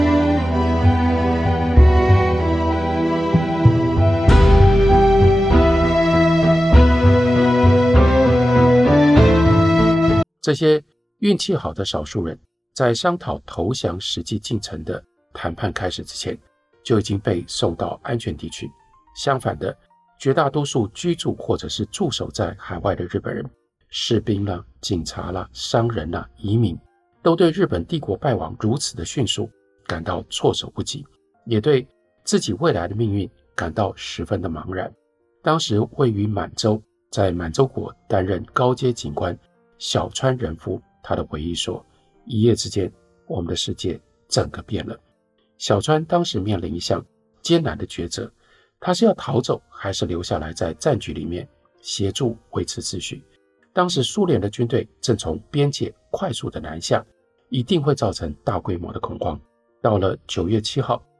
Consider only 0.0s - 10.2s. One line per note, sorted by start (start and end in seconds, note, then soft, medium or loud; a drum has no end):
0.00 4.04 E2 medium
0.00 3.80 G3 medium
0.00 0.36 D4 loud
0.00 0.22 G4 medium
0.00 3.80 B4 medium
0.00 0.21 E5 medium
0.00 0.22 B5 medium
0.20 0.52 B4 medium
0.20 0.52 G5 medium
0.20 0.53 G5 medium
0.37 0.52 C4 medium
0.51 1.77 B3 medium
0.51 0.81 G4 medium
0.51 0.80 E5 medium
0.51 0.81 B5 medium
0.83 1.14 B4 medium
0.83 1.14 G5 medium
0.83 1.15 G5 soft
0.83 taiko low soft
1.12 1.46 G4 medium
1.12 1.45 E5 medium
1.12 1.47 B5 medium
1.44 1.77 B4 soft
1.44 1.76 G5 soft
1.44 1.78 G5 soft
1.44 taiko low soft
1.75 2.06 G3 medium
1.75 2.40 F#4 medium
1.75 2.05 E5 medium
1.75 2.07 B5 medium
1.75 taiko medium
2.06 2.40 B4 soft
2.06 2.39 G5 soft
2.06 2.41 G5 soft
2.06 taiko low medium
2.40 3.97 E4 medium
2.40 2.71 G4 medium
2.40 2.71 E5 medium
2.40 2.72 B5 soft
2.71 3.03 B4 soft
2.71 3.03 G5 soft
3.03 3.32 G4 soft
3.03 3.33 E5 soft
3.03 3.32 B5 soft
3.34 3.66 B4 soft
3.34 3.65 G5 soft
3.34 taiko mid medium
3.65 3.97 G4 soft
3.65 3.95 E5 soft
3.65 3.97 B5 soft
3.65 taiko low-mid medium
3.96 4.26 E3 medium
3.96 4.26 E4 medium
3.96 4.28 B4 medium
3.96 4.26 E5 medium
3.96 4.25 G5 medium
3.96 4.28 G5 soft
3.96 taiko low medium
4.26 5.16 E2 loud
4.26 4.36 E2 medium
4.26 5.50 G3 medium
4.26 4.57 B3 medium
4.26 5.50 G4 loud
4.26 4.57 B4 medium
4.26 9.12 E5 medium
4.26 5.50 G5 medium
4.26 5.51 G5 medium
4.26 concert bass drum medium
4.26 taiko medium
4.26 crash medium
4.26 impact medium
4.59 4.67 E2 medium
4.59 4.69 B3 soft
4.59 4.69 G4 medium
4.59 taiko low medium
4.90 4.98 E2 medium
4.90 4.98 B3 medium
4.90 4.99 E4 medium
5.20 5.29 E2 medium
5.20 5.29 B3 soft
5.20 5.29 G4 medium
5.20 taiko low medium
5.50 5.58 E2 medium
5.50 6.73 E3 medium
5.50 5.79 B3 medium
5.50 6.73 E4 loud
5.50 5.79 B4 medium
5.50 6.72 E5 medium
5.50 6.73 E5 medium
5.50 6.73 E5 loud
5.50 taiko medium
5.82 5.90 E2 medium
5.82 5.91 B3 medium
5.82 5.91 G4 medium
6.11 6.19 E2 medium
6.11 6.21 B3 medium
6.11 6.21 E4 medium
6.42 6.50 E2 medium
6.42 6.51 B3 medium
6.42 6.51 G4 medium
6.73 6.81 E2 medium
6.73 7.95 B2 medium
6.73 7.93 B3 loud
6.73 7.02 B3 medium
6.73 7.92 B4 medium
6.73 7.95 B4 medium
6.73 7.93 B4 medium
6.73 7.02 B4 medium
6.73 taiko loud
7.03 7.11 E2 medium
7.03 7.13 B3 medium
7.03 7.13 G4 medium
7.03 taiko low medium
7.35 7.43 E2 medium
7.35 7.44 B3 medium
7.35 7.43 E4 medium
7.64 7.73 E2 medium
7.64 7.73 B3 medium
7.64 7.72 G4 medium
7.64 taiko low medium
7.94 8.04 E2 medium
7.94 8.25 C3 medium
7.94 8.23 G3 medium
7.94 8.25 C4 loud
7.94 8.23 G4 medium
7.94 8.25 C5 medium
7.94 taiko medium
8.24 8.34 E2 medium
8.24 8.85 B2 medium
8.24 8.33 B3 medium
8.24 8.86 B3 loud
8.24 8.33 G4 medium
8.24 8.85 B4 medium
8.24 8.86 B4 medium
8.24 8.87 B4 medium
8.55 8.64 E2 medium
8.55 8.63 B3 medium
8.55 8.63 E4 medium
8.84 8.95 E2 medium
8.84 9.16 D3 medium
8.84 8.94 B3 medium
8.84 9.17 D4 loud
8.84 8.93 G4 medium
8.84 9.15 D5 medium
8.84 9.16 D5 loud
8.84 9.16 D5 medium
9.14 9.25 A1 medium
9.14 10.23 E3 medium
9.14 9.44 A3 loud
9.14 10.23 E4 loud
9.14 9.45 C5 loud
9.14 10.10 E5 loud
9.14 10.23 E5 medium
9.14 taiko loud
9.47 9.56 A1 medium
9.47 9.55 A3 medium
9.47 9.55 A4 medium
9.47 taiko low medium
9.78 9.86 A1 medium
9.78 9.86 A3 medium
9.78 9.86 E4 medium
10.08 10.16 A1 medium
10.08 10.17 A3 medium
10.08 10.17 A4 medium
10.08 taiko low medium